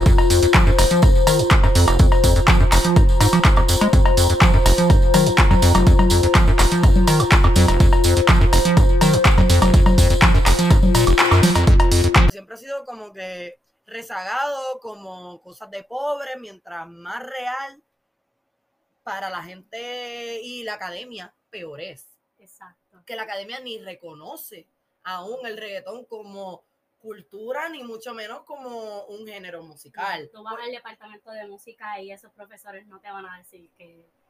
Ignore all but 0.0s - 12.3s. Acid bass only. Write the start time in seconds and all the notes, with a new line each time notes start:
0.06 F2
0.30 F2
0.43 F2
0.54 F3
0.67 F#2
0.79 F1
0.91 F3
1.03 F2
1.27 D#3
1.39 F2
1.64 F#2
1.75 F2
1.88 F1
2.00 F2
2.24 F2
2.36 F2
2.48 F3
2.60 F#2
2.72 F1
2.85 F3
2.96 F2
3.21 G#2
3.33 F3
3.57 F2
3.69 F2
3.81 G#3
3.93 F2
4.17 F2
4.30 F2
4.42 F3
4.54 F#2
4.66 F1
4.78 F3
4.90 F2
5.14 D#3
5.26 F2
5.51 F2
5.62 F2
5.75 F1
5.87 F2
6.11 F2
6.23 F2
6.35 F3
6.47 F#2
6.59 F1
6.72 F3
6.83 F2
7.08 D#3
7.20 F2
7.44 F2
7.56 F2
7.68 F1
7.80 F2
8.04 F2
8.17 F2
8.29 F3
8.41 F#2
8.53 F1
8.65 F3
8.77 F2
9.01 D#3
9.13 F2
9.38 F2
9.49 F2
9.62 F1
9.74 F2
9.98 F2
10.10 F2
10.22 F3
10.34 F#2
10.46 F1
10.59 F3
10.70 F2
10.95 A#2
11.07 F1
11.31 F#2
11.43 F3
11.55 F2
11.67 F2
11.91 F2
12.04 F2
12.16 F3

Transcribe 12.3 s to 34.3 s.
Siempre ha sido como que rezagado, como cosas de pobre, mientras más real para la gente y la academia, peor es Exacto. que la academia ni reconoce aún el reggaetón como cultura, ni mucho menos como un género musical. Tú vas al departamento de música y esos profesores no te van a decir que,